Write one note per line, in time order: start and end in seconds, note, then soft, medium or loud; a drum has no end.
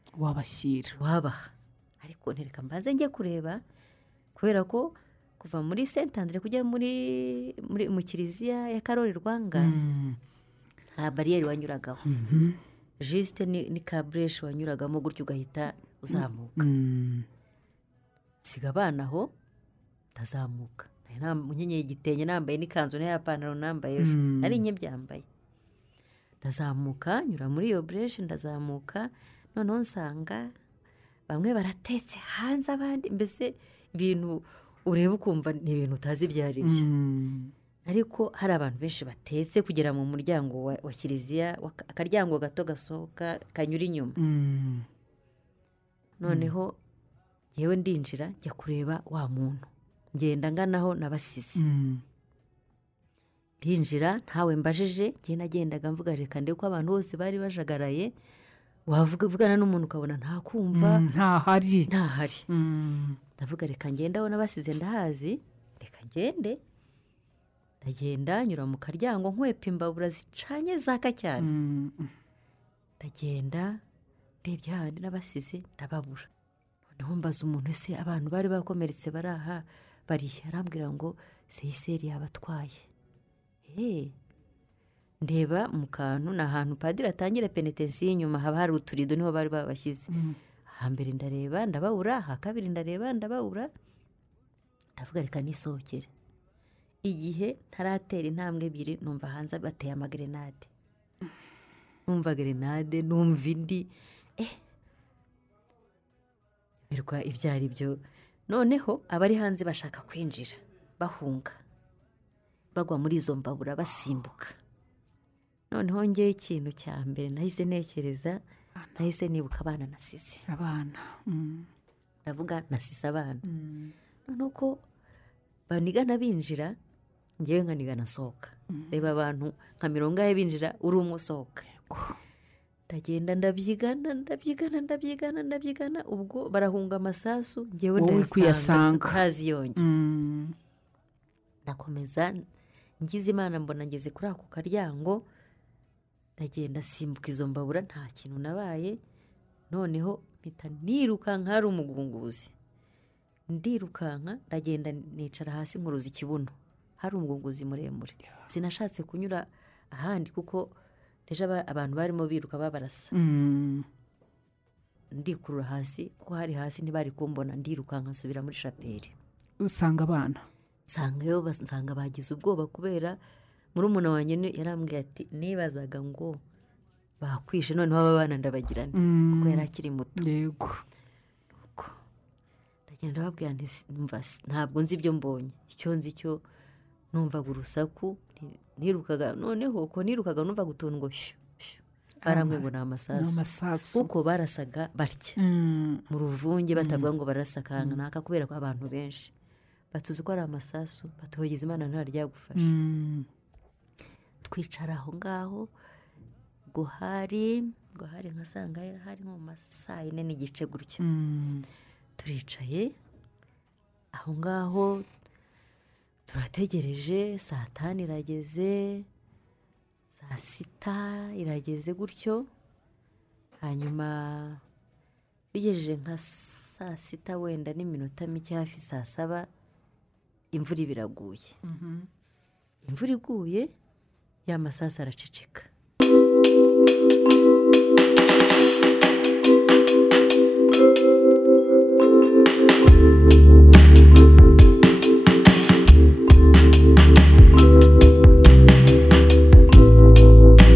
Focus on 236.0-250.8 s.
236.00 237.23 C4 medium
236.00 237.24 E4 medium
236.00 237.26 G4 medium
236.00 closed hi-hat medium
236.06 237.27 B4 medium
236.44 closed hi-hat medium
236.87 closed hi-hat medium
237.10 closed hi-hat soft
237.26 239.37 C4 medium
237.26 239.39 E4 medium
237.30 239.40 G4 medium
237.30 closed hi-hat medium
237.35 239.42 B4 medium
237.73 closed hi-hat medium
237.98 snare soft
238.17 snare medium
238.17 closed hi-hat medium
238.28 snare medium
238.28 closed hi-hat medium
238.39 snare medium
238.39 closed hi-hat medium
238.49 snare medium
238.49 closed hi-hat medium
238.59 open hi-hat medium
238.83 snare soft
239.02 snare medium
239.02 closed hi-hat medium
239.24 closed hi-hat soft
239.43 239.67 C4 medium
239.43 239.67 E4 medium
239.43 239.68 G4 medium
239.43 closed hi-hat medium
239.47 239.69 B4 medium
239.69 snare soft
239.87 closed hi-hat medium
240.11 snare soft
240.30 closed hi-hat medium
240.69 241.95 C4 medium
240.69 241.97 E4 medium
240.73 241.98 G4 medium
240.73 closed hi-hat medium
240.78 242.00 C5 medium
240.96 closed hi-hat soft
242.00 242.18 C4 medium
242.00 242.19 E4 medium
242.00 242.19 G4 medium
242.04 242.20 A4 medium
242.22 242.81 C4 medium
242.22 242.82 E4 medium
242.22 242.83 G4 medium
242.27 242.84 A4 medium
242.46 snare medium
242.69 snare medium
242.83 244.09 C4 medium
242.83 244.10 E4 medium
242.87 244.55 D2 medium
242.87 244.12 G4 medium
242.87 kick loud
242.87 closed hi-hat medium
242.92 244.13 A4 loud
243.31 closed hi-hat medium
243.73 snare loud
243.73 closed hi-hat medium
243.96 closed hi-hat soft
244.11 246.23 C4 medium
244.11 246.24 E4 medium
244.16 246.26 G4 medium
244.16 closed hi-hat medium
244.20 246.27 A4 medium
244.39 kick medium
244.59 kick loud
244.59 closed hi-hat medium
244.83 snare medium
245.02 closed hi-hat medium
245.27 snare soft
245.45 snare loud
245.45 open hi-hat medium
245.69 snare soft
245.88 246.07 D2 medium
245.88 closed hi-hat medium
246.28 247.98 D2 loud
246.28 246.52 C4 medium
246.28 246.53 E4 medium
246.28 246.53 G4 medium
246.28 kick loud
246.28 closed hi-hat medium
246.33 246.54 A4 medium
246.54 snare soft
246.73 closed hi-hat medium
246.97 snare soft
247.16 snare loud
247.16 closed hi-hat medium
247.38 kick loud
247.54 249.66 C4 medium
247.54 249.67 E4 medium
247.58 249.69 G4 medium
247.58 closed hi-hat medium
247.63 249.70 B4 medium
247.81 closed hi-hat soft
248.01 248.39 D2 medium
248.01 closed hi-hat medium
248.24 kick loud
248.44 248.88 C2 medium
248.44 snare soft
248.44 closed hi-hat medium
248.68 snare loud
248.87 249.69 D2 medium
248.87 closed hi-hat medium
249.11 snare soft
249.30 closed hi-hat medium
249.53 kick medium
249.69 250.76 C4 medium
249.69 250.76 E4 medium
249.69 kick loud
249.69 closed hi-hat medium
249.73 250.76 A1 medium
249.73 250.76 G4 medium
249.78 250.76 B4 loud
250.16 closed hi-hat medium
250.58 snare loud
250.58 closed hi-hat medium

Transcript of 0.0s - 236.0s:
Wabashyira wabaha ariko ntereka mbaze njye kureba kubera ko kuva muri sentandire kujya muri, muri mu kiliziya ya karori rwanga Mm. nta bariyeri wanyuragaho. Jisite ni, ni ka bureshi wanyuragamo gutyo ugahita uzamuka Mm. siga abana aho nam- nkenyeye igitenge nambaye n'ikanzu n'iya pantaro nambaye ejo Mm. nari nke byambaye ndazamuka nyura muri iyo bureshi ndazamuka noneho nsanga bamwe baratetse hanze abandi mbese ibintu ureba ukumva ni ibintu utazi ibyo ari byo. Ariko hari abantu benshi batetse kugera mu muryango wa, kiliziya akaryango gato gasohoka kanyura inyuma. Mm. noneho yewe ndinjira njya kureba wa muntu. Ngenda nganaho nabasize. Mm. ndinjira ntawe mbajije njye nagendaga mvuga reka ndebe ko abantu bose bari bajagaraye. Wavuga uvugana n'umuntu ukabona ntakumva. Mm, ntahari. Ntahari. Mm. ndavuga reka ngende aho nabasize ndahazi. Reka ngende. Ndagenda nyura mu karyango nkwepa imbabura zicanye zaka cyane. Mm. ndagenda ndebye hahandi n'abasize ndababura. Noneho mbaza umuntu ese abantu bari bakomeretse bari aha? Bariya arambwira ngo seyiseri yabatwaye. Eee ndeba mu kantu ni ahantu padiri atangira penetensiyo inyuma haba hari uturido ni ho bari babashyize. Hambere ndareba ndababura aha kabiri ndareba ndababura. Ndavuga reka nisohokere igihe ntaratera intambwe ebyiri numva hanze bateye amagerenade. Numva gerenade numva indi. Eh! Birwa ibyo ari byo. Noneho abari hanze bashaka kwinjira bahunga. Bagwa muri izo mbabura basimbuka. Noneho ngewe ikintu cya mbere nahise ntekereza nahise nibuka abana nasize. Abana Mm. ndavuga nasize abana. Noneho ko banigana binjira ngewe nkanigana asohoka reba abantu nka mirongo ine binjira uri umwe usohoka. Ndagenda ndabyigana ndabyigana ndabyigana ndabyigana ubwo barahunga amasasu ngewe Wowe uri kuyasanga. ntaziyonge Mm. ndakomeza ngize imana mbona ngeze kuri ako karyango ndagenda simbuka izo mbabura nta kintu nabaye. Noneho mpita nirukanka hari umugunguzi ndirukanka ndagenda nicara hasi nkuruza ikibuno. Hari umugunguzi muremure. Sinashatse kunyura ahandi kuko abantu barimo biruka babarasa. Mm. ndikurura hasi kuko hari hasi ntibari kumbona ndirukanka nsubira muri shapeli usanga abana. Nsanga bagize ubwoba kubera murumuna wanjye ni- yarambwiye ati nibazaga ngo bakwishe noneho aba bana ndabagirane Mm. kuko yari akiri muto. Yego. Ndagenda babwira nti "Si- numva si- ntabwo nzi ibyo mbonye. Icyo nzi cyo numvaga urusaku ni- nirukaga noneho uko nirukaga numvaga utuntu ngo barambwiye ngo ni amasasu. kuko barasaga batya. Mm. mu ruvunge batavuga ngo barasa kanaka kubera ko abantu benshi. Batuzi ko ari amasasu batuhogeza imana ntaryagufasha Mm. twicara aho ngaho ngo hari ngo hari nka saa ngahe hari nko mu ma saa yine n'igice gutyo. Mm. turicaye aho ngaho turategereje saa tanu irageze saa sita irageze gutyo. Hanyuma bigejeje nka saa sita wenda n'iminota mike hafi saa saba imvura iba iraguye. Imvura iguye ya masasu araceceka.